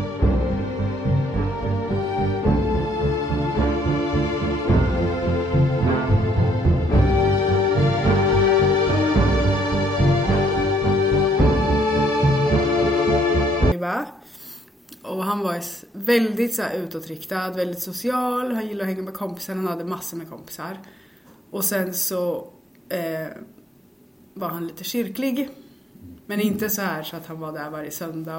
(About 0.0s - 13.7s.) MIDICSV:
0, 0, Header, 1, 10, 480
1, 0, Start_track
1, 0, Key_signature, -2, "minor"
1, 0, Tempo, 558140
1, 196, Time_signature, 4, 2, 24, 8
1, 11799, End_track
2, 0, Start_track
2, 0, Title_t, "Violin section"
2, 0, Program_c, 0, 48
2, 0, Note_on_c, 0, 74, 78
2, 187, Note_on_c, 0, 72, 77
2, 195, Note_off_c, 0, 74, 0
2, 1135, Note_off_c, 0, 72, 0
2, 1157, Note_on_c, 0, 70, 73
2, 1629, Note_off_c, 0, 70, 0
2, 1638, Note_on_c, 0, 79, 78
2, 2110, Note_off_c, 0, 79, 0
2, 2115, Note_on_c, 0, 81, 85
2, 3060, Note_off_c, 0, 81, 0
2, 3082, Note_on_c, 0, 74, 86
2, 4041, Note_on_c, 0, 72, 83
2, 4043, Note_off_c, 0, 74, 0
2, 4983, Note_off_c, 0, 72, 0
2, 4996, Note_on_c, 0, 69, 85
2, 5470, Note_off_c, 0, 69, 0
2, 5477, Note_on_c, 0, 72, 77
2, 5720, Note_off_c, 0, 72, 0
2, 5956, Note_on_c, 0, 79, 104
2, 6645, Note_off_c, 0, 79, 0
2, 6678, Note_on_c, 0, 77, 94
2, 6915, Note_off_c, 0, 77, 0
2, 6927, Note_on_c, 0, 79, 99
2, 7637, Note_on_c, 0, 75, 84
2, 7644, Note_off_c, 0, 79, 0
2, 7879, Note_off_c, 0, 75, 0
2, 7881, Note_on_c, 0, 74, 85
2, 8586, Note_off_c, 0, 74, 0
2, 8600, Note_on_c, 0, 77, 90
2, 8830, Note_on_c, 0, 79, 91
2, 8840, Note_off_c, 0, 77, 0
2, 9306, Note_off_c, 0, 79, 0
2, 9316, Note_on_c, 0, 79, 97
2, 9788, Note_off_c, 0, 79, 0
2, 9803, Note_on_c, 0, 81, 104
2, 10751, Note_on_c, 0, 77, 95
2, 10760, Note_off_c, 0, 81, 0
2, 11695, Note_off_c, 0, 77, 0
2, 11713, Note_on_c, 0, 69, 72
2, 11799, Note_off_c, 0, 69, 0
2, 11799, End_track
3, 0, Start_track
3, 0, Title_t, "Violin section"
3, 0, Program_c, 1, 48
3, 0, Note_on_c, 1, 70, 78
3, 2083, Note_off_c, 1, 70, 0
3, 2118, Note_on_c, 1, 69, 65
3, 5927, Note_off_c, 1, 69, 0
3, 5964, Note_on_c, 1, 74, 73
3, 9786, Note_off_c, 1, 74, 0
3, 9797, Note_on_c, 1, 74, 76
3, 11799, Note_off_c, 1, 74, 0
3, 11799, End_track
4, 0, Start_track
4, 0, Title_t, "String section"
4, 0, Program_c, 2, 48
4, 0, Note_on_c, 2, 62, 80
4, 0, Note_on_c, 2, 67, 92
4, 0, Note_on_c, 2, 70, 84
4, 0, Note_on_c, 2, 74, 81
4, 2084, Note_off_c, 2, 74, 0
4, 2085, Note_off_c, 2, 67, 0
4, 2086, Note_off_c, 2, 62, 0
4, 2088, Note_off_c, 2, 70, 0
4, 2115, Note_on_c, 2, 65, 77
4, 2115, Note_on_c, 2, 69, 73
4, 2115, Note_on_c, 2, 77, 71
4, 2119, Note_on_c, 2, 62, 77
4, 4008, Note_off_c, 2, 62, 0
4, 4051, Note_on_c, 2, 60, 82
4, 5954, Note_on_c, 2, 62, 89
4, 5957, Note_on_c, 2, 74, 93
4, 5958, Note_on_c, 2, 70, 91
4, 5959, Note_on_c, 2, 67, 88
4, 5960, Note_off_c, 2, 65, 0
4, 5961, Note_off_c, 2, 69, 0
4, 5961, Note_off_c, 2, 77, 0
4, 5967, Note_off_c, 2, 60, 0
4, 9792, Note_off_c, 2, 62, 0
4, 9797, Note_off_c, 2, 67, 0
4, 9797, Note_off_c, 2, 70, 0
4, 9797, Note_off_c, 2, 74, 0
4, 9802, Note_on_c, 2, 69, 87
4, 9803, Note_on_c, 2, 62, 87
4, 9803, Note_on_c, 2, 65, 83
4, 9808, Note_on_c, 2, 74, 88
4, 11685, Note_off_c, 2, 62, 0
4, 11687, Note_off_c, 2, 74, 0
4, 11704, Note_on_c, 2, 60, 70
4, 11704, Note_on_c, 2, 77, 74
4, 11799, Note_off_c, 2, 60, 0
4, 11799, Note_off_c, 2, 65, 0
4, 11799, Note_off_c, 2, 69, 0
4, 11799, Note_off_c, 2, 77, 0
4, 11799, End_track
5, 0, Start_track
5, 0, Title_t, "French horn section"
5, 0, Program_c, 3, 60
5, 0, Note_on_c, 3, 62, 89
5, 169, Note_off_c, 3, 62, 0
5, 178, Note_on_c, 3, 60, 92
5, 1147, Note_on_c, 3, 58, 86
5, 1149, Note_off_c, 3, 60, 0
5, 1631, Note_on_c, 3, 67, 94
5, 1634, Note_off_c, 3, 58, 0
5, 2099, Note_on_c, 3, 69, 104
5, 2116, Note_off_c, 3, 67, 0
5, 3052, Note_off_c, 3, 69, 0
5, 3071, Note_on_c, 3, 62, 100
5, 4037, Note_off_c, 3, 62, 0
5, 4038, Note_on_c, 3, 60, 103
5, 4981, Note_off_c, 3, 60, 0
5, 4991, Note_on_c, 3, 57, 97
5, 5469, Note_on_c, 3, 60, 92
5, 5477, Note_off_c, 3, 57, 0
5, 5716, Note_off_c, 3, 60, 0
5, 5948, Note_on_c, 3, 67, 119
5, 6641, Note_off_c, 3, 67, 0
5, 6673, Note_on_c, 3, 65, 101
5, 6917, Note_on_c, 3, 67, 122
5, 6918, Note_off_c, 3, 65, 0
5, 7625, Note_off_c, 3, 67, 0
5, 7645, Note_on_c, 3, 63, 109
5, 7865, Note_on_c, 3, 62, 97
5, 7883, Note_off_c, 3, 63, 0
5, 8591, Note_on_c, 3, 65, 109
5, 8593, Note_off_c, 3, 62, 0
5, 8831, Note_off_c, 3, 65, 0
5, 8839, Note_on_c, 3, 67, 97
5, 9307, Note_off_c, 3, 67, 0
5, 9317, Note_on_c, 3, 67, 117
5, 9788, Note_off_c, 3, 67, 0
5, 9789, Note_on_c, 3, 69, 119
5, 10749, Note_on_c, 3, 65, 110
5, 10753, Note_off_c, 3, 69, 0
5, 11711, Note_on_c, 3, 57, 89
5, 11713, Note_off_c, 3, 65, 0
5, 11799, Note_off_c, 3, 57, 0
5, 11799, End_track
6, 0, Start_track
6, 0, Title_t, "Timpani"
6, 0, Program_c, 4, 47
6, 2114, Note_on_c, 4, 50, 79
6, 2804, Note_off_c, 4, 50, 0
6, 5962, Note_on_c, 4, 43, 77
6, 6648, Note_off_c, 4, 43, 0
6, 9801, Note_on_c, 4, 50, 85
6, 10485, Note_off_c, 4, 50, 0
6, 11799, End_track
7, 0, Start_track
7, 0, Title_t, "Viola section"
7, 0, Program_c, 5, 48
7, 0, Note_on_c, 5, 62, 77
7, 204, Note_on_c, 5, 50, 67
7, 424, Note_off_c, 5, 50, 0
7, 442, Note_on_c, 5, 55, 39
7, 511, Note_off_c, 5, 55, 0
7, 674, Note_on_c, 5, 50, 47
7, 743, Note_off_c, 5, 50, 0
7, 912, Note_on_c, 5, 55, 47
7, 981, Note_off_c, 5, 55, 0
7, 1159, Note_on_c, 5, 50, 62
7, 1383, Note_off_c, 5, 50, 0
7, 1390, Note_on_c, 5, 55, 48
7, 1459, Note_off_c, 5, 55, 0
7, 1626, Note_on_c, 5, 50, 60
7, 1695, Note_off_c, 5, 50, 0
7, 1867, Note_on_c, 5, 55, 57
7, 1936, Note_off_c, 5, 55, 0
7, 2081, Note_off_c, 5, 62, 0
7, 2098, Note_on_c, 5, 65, 67
7, 2099, Note_on_c, 5, 50, 73
7, 2333, Note_off_c, 5, 50, 0
7, 2351, Note_on_c, 5, 53, 49
7, 2420, Note_off_c, 5, 53, 0
7, 2595, Note_on_c, 5, 50, 53
7, 2664, Note_off_c, 5, 50, 0
7, 2843, Note_on_c, 5, 53, 52
7, 2912, Note_off_c, 5, 53, 0
7, 3077, Note_on_c, 5, 50, 72
7, 3303, Note_off_c, 5, 50, 0
7, 3314, Note_on_c, 5, 53, 62
7, 3383, Note_off_c, 5, 53, 0
7, 3562, Note_on_c, 5, 50, 65
7, 3630, Note_off_c, 5, 50, 0
7, 3797, Note_on_c, 5, 53, 57
7, 3866, Note_off_c, 5, 53, 0
7, 4043, Note_on_c, 5, 48, 85
7, 4266, Note_off_c, 5, 48, 0
7, 4282, Note_on_c, 5, 53, 52
7, 4351, Note_off_c, 5, 53, 0
7, 4521, Note_on_c, 5, 48, 58
7, 4590, Note_off_c, 5, 48, 0
7, 4769, Note_on_c, 5, 53, 61
7, 4838, Note_off_c, 5, 53, 0
7, 5016, Note_on_c, 5, 48, 92
7, 5234, Note_off_c, 5, 48, 0
7, 5245, Note_on_c, 5, 53, 67
7, 5314, Note_off_c, 5, 53, 0
7, 5485, Note_on_c, 5, 48, 62
7, 5554, Note_off_c, 5, 48, 0
7, 5726, Note_on_c, 5, 53, 69
7, 5795, Note_off_c, 5, 53, 0
7, 5952, Note_off_c, 5, 65, 0
7, 5966, Note_on_c, 5, 50, 89
7, 5968, Note_on_c, 5, 70, 82
7, 6182, Note_off_c, 5, 50, 0
7, 6192, Note_on_c, 5, 50, 64
7, 6261, Note_off_c, 5, 50, 0
7, 6439, Note_on_c, 5, 50, 62
7, 6508, Note_off_c, 5, 50, 0
7, 6684, Note_on_c, 5, 50, 63
7, 6753, Note_off_c, 5, 50, 0
7, 6920, Note_on_c, 5, 50, 91
7, 7144, Note_off_c, 5, 50, 0
7, 7161, Note_on_c, 5, 50, 70
7, 7230, Note_off_c, 5, 50, 0
7, 7412, Note_on_c, 5, 50, 66
7, 7481, Note_off_c, 5, 50, 0
7, 7649, Note_on_c, 5, 50, 70
7, 7717, Note_off_c, 5, 50, 0
7, 7889, Note_on_c, 5, 50, 86
7, 8108, Note_off_c, 5, 50, 0
7, 8136, Note_on_c, 5, 50, 57
7, 8205, Note_off_c, 5, 50, 0
7, 8381, Note_on_c, 5, 50, 58
7, 8450, Note_off_c, 5, 50, 0
7, 8616, Note_on_c, 5, 50, 60
7, 8685, Note_off_c, 5, 50, 0
7, 8852, Note_on_c, 5, 50, 83
7, 9070, Note_off_c, 5, 50, 0
7, 9089, Note_on_c, 5, 50, 59
7, 9158, Note_off_c, 5, 50, 0
7, 9322, Note_on_c, 5, 50, 74
7, 9391, Note_off_c, 5, 50, 0
7, 9567, Note_on_c, 5, 50, 70
7, 9636, Note_off_c, 5, 50, 0
7, 9767, Note_off_c, 5, 70, 0
7, 9805, Note_on_c, 5, 50, 82
7, 9809, Note_on_c, 5, 69, 84
7, 10025, Note_off_c, 5, 50, 0
7, 10051, Note_on_c, 5, 53, 50
7, 10120, Note_off_c, 5, 53, 0
7, 10286, Note_on_c, 5, 50, 55
7, 10355, Note_off_c, 5, 50, 0
7, 10534, Note_on_c, 5, 53, 55
7, 10603, Note_off_c, 5, 53, 0
7, 10764, Note_on_c, 5, 50, 74
7, 10984, Note_off_c, 5, 50, 0
7, 11012, Note_on_c, 5, 53, 52
7, 11081, Note_off_c, 5, 53, 0
7, 11247, Note_on_c, 5, 50, 59
7, 11316, Note_off_c, 5, 50, 0
7, 11488, Note_on_c, 5, 53, 61
7, 11556, Note_off_c, 5, 53, 0
7, 11720, Note_on_c, 5, 48, 79
7, 11799, Note_off_c, 5, 48, 0
7, 11799, Note_off_c, 5, 69, 0
7, 11799, End_track
8, 0, Start_track
8, 0, Title_t, "Cello section"
8, 0, Program_c, 6, 48
8, 194, Note_on_c, 6, 43, 68
8, 262, Note_off_c, 6, 43, 0
8, 434, Note_on_c, 6, 43, 47
8, 502, Note_off_c, 6, 43, 0
8, 676, Note_on_c, 6, 43, 48
8, 745, Note_off_c, 6, 43, 0
8, 917, Note_on_c, 6, 43, 52
8, 986, Note_off_c, 6, 43, 0
8, 1158, Note_on_c, 6, 43, 70
8, 1227, Note_off_c, 6, 43, 0
8, 1401, Note_on_c, 6, 43, 55
8, 1469, Note_off_c, 6, 43, 0
8, 1633, Note_on_c, 6, 43, 50
8, 1702, Note_off_c, 6, 43, 0
8, 1875, Note_on_c, 6, 43, 53
8, 1944, Note_off_c, 6, 43, 0
8, 2109, Note_on_c, 6, 38, 74
8, 2178, Note_off_c, 6, 38, 0
8, 2350, Note_on_c, 6, 38, 55
8, 2418, Note_off_c, 6, 38, 0
8, 2598, Note_on_c, 6, 38, 56
8, 2667, Note_off_c, 6, 38, 0
8, 2835, Note_on_c, 6, 38, 51
8, 2903, Note_off_c, 6, 38, 0
8, 3074, Note_on_c, 6, 38, 84
8, 3142, Note_off_c, 6, 38, 0
8, 3317, Note_on_c, 6, 38, 57
8, 3386, Note_off_c, 6, 38, 0
8, 3553, Note_on_c, 6, 38, 61
8, 3622, Note_off_c, 6, 38, 0
8, 3799, Note_on_c, 6, 38, 57
8, 3867, Note_off_c, 6, 38, 0
8, 4039, Note_on_c, 6, 41, 81
8, 4108, Note_off_c, 6, 41, 0
8, 4282, Note_on_c, 6, 41, 60
8, 4351, Note_off_c, 6, 41, 0
8, 4522, Note_on_c, 6, 41, 66
8, 4591, Note_off_c, 6, 41, 0
8, 4760, Note_on_c, 6, 41, 59
8, 4829, Note_off_c, 6, 41, 0
8, 5004, Note_on_c, 6, 41, 81
8, 5073, Note_off_c, 6, 41, 0
8, 5244, Note_on_c, 6, 41, 57
8, 5313, Note_off_c, 6, 41, 0
8, 5479, Note_on_c, 6, 41, 67
8, 5548, Note_off_c, 6, 41, 0
8, 5726, Note_on_c, 6, 41, 59
8, 5795, Note_off_c, 6, 41, 0
8, 5960, Note_on_c, 6, 43, 90
8, 6029, Note_off_c, 6, 43, 0
8, 6201, Note_on_c, 6, 43, 62
8, 6270, Note_off_c, 6, 43, 0
8, 6440, Note_on_c, 6, 43, 65
8, 6509, Note_off_c, 6, 43, 0
8, 6680, Note_on_c, 6, 43, 64
8, 6749, Note_off_c, 6, 43, 0
8, 6922, Note_on_c, 6, 43, 88
8, 6991, Note_off_c, 6, 43, 0
8, 7160, Note_on_c, 6, 43, 65
8, 7229, Note_off_c, 6, 43, 0
8, 7404, Note_on_c, 6, 43, 69
8, 7472, Note_off_c, 6, 43, 0
8, 7640, Note_on_c, 6, 43, 60
8, 7709, Note_off_c, 6, 43, 0
8, 7876, Note_on_c, 6, 43, 93
8, 7945, Note_off_c, 6, 43, 0
8, 8116, Note_on_c, 6, 43, 65
8, 8185, Note_off_c, 6, 43, 0
8, 8360, Note_on_c, 6, 43, 66
8, 8429, Note_off_c, 6, 43, 0
8, 8594, Note_on_c, 6, 43, 66
8, 8663, Note_off_c, 6, 43, 0
8, 8840, Note_on_c, 6, 43, 94
8, 8909, Note_off_c, 6, 43, 0
8, 9081, Note_on_c, 6, 43, 61
8, 9149, Note_off_c, 6, 43, 0
8, 9322, Note_on_c, 6, 43, 64
8, 9390, Note_off_c, 6, 43, 0
8, 9558, Note_on_c, 6, 43, 61
8, 9627, Note_off_c, 6, 43, 0
8, 9798, Note_on_c, 6, 38, 88
8, 9867, Note_off_c, 6, 38, 0
8, 10039, Note_on_c, 6, 38, 60
8, 10108, Note_off_c, 6, 38, 0
8, 10278, Note_on_c, 6, 38, 61
8, 10346, Note_off_c, 6, 38, 0
8, 10516, Note_on_c, 6, 38, 60
8, 10585, Note_off_c, 6, 38, 0
8, 10760, Note_on_c, 6, 38, 79
8, 10829, Note_off_c, 6, 38, 0
8, 11003, Note_on_c, 6, 38, 55
8, 11072, Note_off_c, 6, 38, 0
8, 11239, Note_on_c, 6, 38, 59
8, 11308, Note_off_c, 6, 38, 0
8, 11478, Note_on_c, 6, 38, 50
8, 11547, Note_off_c, 6, 38, 0
8, 11716, Note_on_c, 6, 41, 75
8, 11784, Note_off_c, 6, 41, 0
8, 11799, End_track
9, 0, Start_track
9, 0, Title_t, "Double bass section"
9, 0, Program_c, 7, 48
9, 200, Note_on_c, 7, 31, 65
9, 269, Note_off_c, 7, 31, 0
9, 442, Note_on_c, 7, 31, 48
9, 511, Note_off_c, 7, 31, 0
9, 681, Note_on_c, 7, 31, 47
9, 750, Note_off_c, 7, 31, 0
9, 922, Note_on_c, 7, 31, 48
9, 991, Note_off_c, 7, 31, 0
9, 1158, Note_on_c, 7, 31, 73
9, 1227, Note_off_c, 7, 31, 0
9, 1398, Note_on_c, 7, 31, 53
9, 1467, Note_off_c, 7, 31, 0
9, 1637, Note_on_c, 7, 31, 58
9, 1706, Note_off_c, 7, 31, 0
9, 1879, Note_on_c, 7, 31, 56
9, 1947, Note_off_c, 7, 31, 0
9, 2116, Note_on_c, 7, 38, 71
9, 2185, Note_off_c, 7, 38, 0
9, 2358, Note_on_c, 7, 38, 56
9, 2427, Note_off_c, 7, 38, 0
9, 2597, Note_on_c, 7, 38, 49
9, 2666, Note_off_c, 7, 38, 0
9, 2834, Note_on_c, 7, 38, 55
9, 2903, Note_off_c, 7, 38, 0
9, 3072, Note_on_c, 7, 38, 77
9, 3141, Note_off_c, 7, 38, 0
9, 3320, Note_on_c, 7, 38, 54
9, 3389, Note_off_c, 7, 38, 0
9, 3555, Note_on_c, 7, 38, 64
9, 3624, Note_off_c, 7, 38, 0
9, 3800, Note_on_c, 7, 38, 55
9, 3869, Note_off_c, 7, 38, 0
9, 4038, Note_on_c, 7, 29, 81
9, 4107, Note_off_c, 7, 29, 0
9, 4278, Note_on_c, 7, 29, 58
9, 4346, Note_off_c, 7, 29, 0
9, 4517, Note_on_c, 7, 29, 55
9, 4586, Note_off_c, 7, 29, 0
9, 4762, Note_on_c, 7, 29, 60
9, 4831, Note_off_c, 7, 29, 0
9, 5005, Note_on_c, 7, 29, 83
9, 5074, Note_off_c, 7, 29, 0
9, 5241, Note_on_c, 7, 29, 62
9, 5310, Note_off_c, 7, 29, 0
9, 5481, Note_on_c, 7, 29, 67
9, 5550, Note_off_c, 7, 29, 0
9, 5725, Note_on_c, 7, 29, 59
9, 5794, Note_off_c, 7, 29, 0
9, 5962, Note_on_c, 7, 31, 86
9, 6031, Note_off_c, 7, 31, 0
9, 6202, Note_on_c, 7, 31, 66
9, 6270, Note_off_c, 7, 31, 0
9, 6439, Note_on_c, 7, 31, 64
9, 6508, Note_off_c, 7, 31, 0
9, 6684, Note_on_c, 7, 31, 68
9, 6753, Note_off_c, 7, 31, 0
9, 6920, Note_on_c, 7, 31, 83
9, 6989, Note_off_c, 7, 31, 0
9, 7160, Note_on_c, 7, 31, 64
9, 7228, Note_off_c, 7, 31, 0
9, 7401, Note_on_c, 7, 31, 68
9, 7470, Note_off_c, 7, 31, 0
9, 7639, Note_on_c, 7, 31, 68
9, 7708, Note_off_c, 7, 31, 0
9, 7882, Note_on_c, 7, 31, 87
9, 7951, Note_off_c, 7, 31, 0
9, 8125, Note_on_c, 7, 31, 68
9, 8194, Note_off_c, 7, 31, 0
9, 8361, Note_on_c, 7, 31, 63
9, 8430, Note_off_c, 7, 31, 0
9, 8603, Note_on_c, 7, 31, 65
9, 8672, Note_off_c, 7, 31, 0
9, 8841, Note_on_c, 7, 31, 83
9, 8910, Note_off_c, 7, 31, 0
9, 9085, Note_on_c, 7, 31, 66
9, 9153, Note_off_c, 7, 31, 0
9, 9323, Note_on_c, 7, 31, 65
9, 9392, Note_off_c, 7, 31, 0
9, 9562, Note_on_c, 7, 31, 64
9, 9631, Note_off_c, 7, 31, 0
9, 9799, Note_on_c, 7, 38, 78
9, 9868, Note_off_c, 7, 38, 0
9, 10043, Note_on_c, 7, 38, 61
9, 10112, Note_off_c, 7, 38, 0
9, 10286, Note_on_c, 7, 38, 58
9, 10354, Note_off_c, 7, 38, 0
9, 10523, Note_on_c, 7, 38, 57
9, 10592, Note_off_c, 7, 38, 0
9, 10757, Note_on_c, 7, 38, 80
9, 10825, Note_off_c, 7, 38, 0
9, 11004, Note_on_c, 7, 38, 55
9, 11073, Note_off_c, 7, 38, 0
9, 11247, Note_on_c, 7, 38, 57
9, 11316, Note_off_c, 7, 38, 0
9, 11484, Note_on_c, 7, 38, 55
9, 11553, Note_off_c, 7, 38, 0
9, 11722, Note_on_c, 7, 29, 70
9, 11791, Note_off_c, 7, 29, 0
9, 11799, End_track
10, 0, Start_track
10, 0, Title_t, "Taiko and cinematic ensemble drums"
10, 189, Note_on_c, 9, 41, 85
10, 275, Note_off_c, 9, 41, 0
10, 911, Note_on_c, 9, 47, 44
10, 997, Note_off_c, 9, 47, 0
10, 2117, Note_on_c, 9, 41, 89
10, 2203, Note_off_c, 9, 41, 0
10, 2840, Note_on_c, 9, 47, 45
10, 2926, Note_off_c, 9, 47, 0
10, 4038, Note_on_c, 9, 41, 92
10, 4124, Note_off_c, 9, 41, 0
10, 4762, Note_on_c, 9, 47, 49
10, 4848, Note_off_c, 9, 47, 0
10, 5242, Note_on_c, 9, 45, 75
10, 5328, Note_off_c, 9, 45, 0
10, 5481, Note_on_c, 9, 45, 94
10, 5567, Note_off_c, 9, 45, 0
10, 5722, Note_on_c, 9, 43, 99
10, 5808, Note_off_c, 9, 43, 0
10, 5963, Note_on_c, 9, 41, 99
10, 6049, Note_off_c, 9, 41, 0
10, 6685, Note_on_c, 9, 47, 48
10, 6771, Note_off_c, 9, 47, 0
10, 7880, Note_on_c, 9, 41, 99
10, 7966, Note_off_c, 9, 41, 0
10, 8600, Note_on_c, 9, 47, 50
10, 8686, Note_off_c, 9, 47, 0
10, 9798, Note_on_c, 9, 41, 101
10, 9884, Note_off_c, 9, 41, 0
10, 10518, Note_on_c, 9, 47, 49
10, 10604, Note_off_c, 9, 47, 0
10, 11714, Note_on_c, 9, 41, 90
10, 11799, Note_off_c, 9, 41, 0
10, 11799, End_track
0, 0, End_of_file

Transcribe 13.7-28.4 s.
ju med. Och han var väldigt så här utåtriktad, väldigt social. Han gillade att hänga med kompisar, han hade massor med kompisar. Och sen så eh, var han lite kyrklig. Men inte så här så att han var där varje söndag